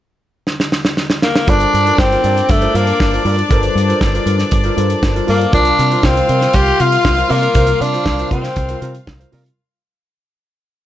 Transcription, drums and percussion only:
0.47 snare
0.60 snare
0.72 snare
0.85 snare
0.97 snare
1.10 snare
1.22 snare
1.36 snare
1.48 kick, closed hi-hat
1.60 closed hi-hat
1.74 closed hi-hat
1.87 closed hi-hat
1.98 kick, snare
2.12 closed hi-hat
2.24 closed hi-hat
2.37 closed hi-hat
2.49 kick, closed hi-hat
2.62 closed hi-hat
2.75 closed hi-hat
2.87 closed hi-hat
3.00 kick, snare
3.14 closed hi-hat
3.25 open hi-hat
3.39 closed hi-hat
3.50 kick, closed hi-hat
3.63 closed hi-hat
3.77 closed hi-hat
3.90 closed hi-hat
4.01 kick, snare
4.15 closed hi-hat
4.27 closed hi-hat
4.39 snare, closed hi-hat
4.51 kick, closed hi-hat
4.64 closed hi-hat
4.78 closed hi-hat
4.90 closed hi-hat
5.03 kick, snare
5.16 closed hi-hat
5.28 open hi-hat
5.41 closed hi-hat
5.53 kick, closed hi-hat
5.65 closed hi-hat
5.79 closed hi-hat
5.91 closed hi-hat
6.03 kick, snare
6.17 closed hi-hat
6.29 closed hi-hat
6.41 snare, closed hi-hat
6.53 kick, closed hi-hat
6.66 closed hi-hat
6.80 closed hi-hat
6.92 closed hi-hat
7.05 kick, snare
7.18 closed hi-hat
7.30 open hi-hat
7.43 closed hi-hat
7.55 kick, closed hi-hat
7.67 closed hi-hat
7.82 closed hi-hat
7.94 closed hi-hat
8.06 kick, snare
8.19 closed hi-hat
8.31 kick, closed hi-hat
8.44 snare, closed hi-hat
8.56 kick, closed hi-hat
8.69 closed hi-hat
8.82 closed hi-hat
8.94 closed hi-hat
9.07 kick, snare
9.21 closed hi-hat
9.32 open hi-hat
9.46 closed hi-hat

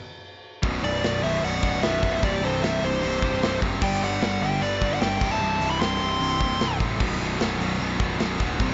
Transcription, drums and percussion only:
0.63 kick, open hi-hat
0.83 open hi-hat
1.04 snare, open hi-hat
1.24 open hi-hat
1.43 open hi-hat
1.63 kick, open hi-hat
1.74 snare
1.83 snare, open hi-hat
2.03 kick, open hi-hat
2.23 kick, open hi-hat
2.43 open hi-hat
2.63 snare, open hi-hat
2.83 open hi-hat
3.03 open hi-hat
3.22 kick, open hi-hat
3.43 snare, open hi-hat
3.62 kick, open hi-hat
3.82 kick, crash
4.02 open hi-hat
4.22 snare, open hi-hat
4.42 open hi-hat
4.62 open hi-hat
4.82 kick, open hi-hat
5.01 snare, open hi-hat
5.21 kick, crash
5.61 open hi-hat
5.81 snare, open hi-hat
6.01 open hi-hat
6.21 open hi-hat
6.40 kick, open hi-hat
6.60 snare, open hi-hat
6.80 kick, open hi-hat
7.00 kick, crash
7.21 open hi-hat
7.40 snare, open hi-hat
7.60 open hi-hat
7.80 open hi-hat
8.00 kick, open hi-hat
8.20 snare, open hi-hat
8.40 kick, open hi-hat
8.60 kick, open hi-hat

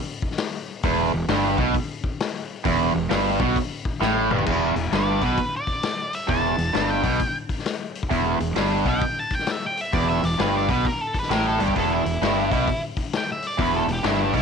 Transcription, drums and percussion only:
0.22 kick
0.31 snare
0.38 snare, open hi-hat
0.83 kick, open hi-hat
1.28 snare, open hi-hat
1.58 kick, snare
1.74 kick, open hi-hat
2.04 kick
2.20 snare, open hi-hat
2.65 kick, open hi-hat
3.11 snare, open hi-hat
3.40 kick
3.56 kick, open hi-hat
3.85 kick
4.02 snare
4.31 mid tom
4.39 floor tom
4.46 kick, crash
4.76 open hi-hat
4.93 snare, open hi-hat
5.22 kick, open hi-hat
5.38 kick, open hi-hat
5.67 kick, open hi-hat
5.83 snare, open hi-hat
6.13 open hi-hat
6.29 kick, open hi-hat
6.58 open hi-hat
6.75 snare, open hi-hat
7.04 kick, open hi-hat
7.20 kick, open hi-hat
7.49 kick, open hi-hat
7.59 snare
7.66 snare, open hi-hat
7.95 open hi-hat
8.03 kick
8.11 kick, open hi-hat
8.40 open hi-hat
8.56 snare, open hi-hat
8.86 kick, open hi-hat
9.01 kick, open hi-hat
9.30 kick, open hi-hat
9.39 snare
9.47 snare, open hi-hat
9.77 open hi-hat
9.93 kick, open hi-hat
10.23 open hi-hat
10.39 snare, open hi-hat
10.69 kick, open hi-hat
10.85 kick, open hi-hat
11.14 kick, open hi-hat
11.22 snare
11.31 snare, open hi-hat
11.60 open hi-hat
11.68 kick
11.76 kick, open hi-hat
12.06 open hi-hat
12.23 snare, open hi-hat
12.52 kick, open hi-hat
12.68 kick, open hi-hat
12.97 kick, open hi-hat
13.13 snare, open hi-hat
13.42 open hi-hat
13.59 kick, open hi-hat
13.89 open hi-hat
14.04 snare, open hi-hat
14.34 kick, open hi-hat

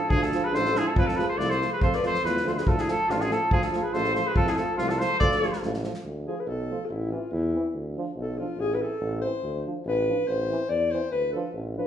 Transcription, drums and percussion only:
0.10 kick
0.22 snare
0.32 snare
0.54 snare
0.65 snare
0.75 snare
0.96 kick
1.08 snare
1.19 snare
1.40 snare
1.50 snare
1.61 snare
1.81 kick
1.93 snare
2.03 snare
2.14 snare
2.25 snare
2.37 snare
2.47 snare
2.57 snare
2.67 kick
2.78 snare
2.88 snare
3.09 snare
3.20 snare
3.31 snare
3.51 kick
3.62 snare
3.73 snare
3.94 snare
4.04 snare
4.15 snare
4.36 kick
4.47 snare
4.57 snare
4.78 snare
4.89 snare
5.00 snare
5.21 kick
5.31 snare
5.42 snare
5.53 snare
5.63 snare
5.74 snare
5.83 snare
5.94 snare

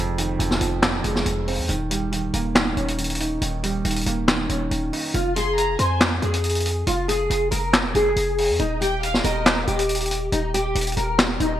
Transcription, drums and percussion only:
0.18 closed hi-hat
0.40 closed hi-hat
0.51 snare
0.61 closed hi-hat
0.82 snare, clap
1.04 closed hi-hat
1.16 snare
1.26 closed hi-hat
1.48 open hi-hat
1.69 closed hi-hat
1.91 closed hi-hat
2.12 closed hi-hat
2.34 closed hi-hat
2.55 snare, clap
2.77 closed hi-hat
2.88 closed hi-hat
2.98 closed hi-hat
3.04 closed hi-hat
3.10 closed hi-hat
3.15 closed hi-hat
3.20 closed hi-hat
3.42 closed hi-hat
3.64 closed hi-hat
3.85 closed hi-hat
3.90 closed hi-hat
3.96 closed hi-hat
4.01 closed hi-hat
4.06 closed hi-hat
4.28 snare, clap
4.49 closed hi-hat
4.71 closed hi-hat
4.93 open hi-hat
5.14 closed hi-hat
5.36 closed hi-hat
5.58 closed hi-hat
5.79 closed hi-hat
6.01 snare, clap
6.22 closed hi-hat
6.34 closed hi-hat
6.44 closed hi-hat
6.49 closed hi-hat
6.55 closed hi-hat
6.60 closed hi-hat
6.66 closed hi-hat
6.87 closed hi-hat
7.09 closed hi-hat
7.30 closed hi-hat
7.52 closed hi-hat
7.73 snare, clap
7.95 closed hi-hat
8.16 closed hi-hat
8.38 open hi-hat
8.59 closed hi-hat
8.82 closed hi-hat
9.03 closed hi-hat
9.14 snare
9.24 closed hi-hat
9.46 snare, clap
9.67 closed hi-hat
9.79 closed hi-hat
9.89 closed hi-hat
9.95 closed hi-hat
10.00 closed hi-hat
10.06 closed hi-hat
10.11 closed hi-hat
10.32 closed hi-hat
10.54 closed hi-hat
10.75 closed hi-hat
10.81 closed hi-hat
10.87 closed hi-hat
10.92 closed hi-hat
10.97 closed hi-hat
11.19 snare, clap
11.40 closed hi-hat

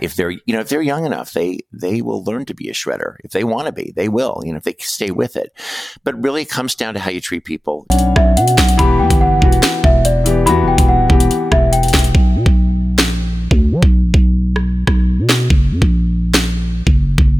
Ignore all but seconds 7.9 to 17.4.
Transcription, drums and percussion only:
7.92 closed hi-hat
7.99 closed hi-hat
8.16 kick, cross-stick
8.37 closed hi-hat
8.48 closed hi-hat
8.58 kick, snare, closed hi-hat
8.69 closed hi-hat
8.79 kick, closed hi-hat
9.10 kick, closed hi-hat
9.42 kick
9.52 closed hi-hat
9.63 snare, closed hi-hat
9.84 kick
10.05 closed hi-hat
10.26 closed hi-hat
10.47 closed hi-hat
10.78 kick, closed hi-hat
11.10 kick
11.20 closed hi-hat
11.31 closed hi-hat
11.52 kick, cross-stick
11.73 closed hi-hat
11.83 closed hi-hat
11.88 closed hi-hat
11.94 kick, snare, closed hi-hat, open hi-hat
11.99 closed hi-hat
12.04 closed hi-hat
12.15 kick
12.46 kick
12.99 snare
13.51 kick
13.83 kick
14.14 kick
14.56 cross-stick
14.87 kick, cross-stick
15.29 snare
15.50 kick
15.82 kick
16.34 snare
16.87 kick
17.18 kick

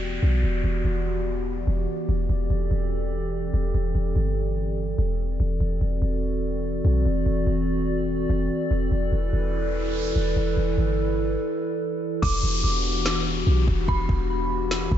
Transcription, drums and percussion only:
12.23 kick, crash
13.06 snare
13.68 kick
13.88 kick
14.09 kick
14.71 snare
14.92 kick

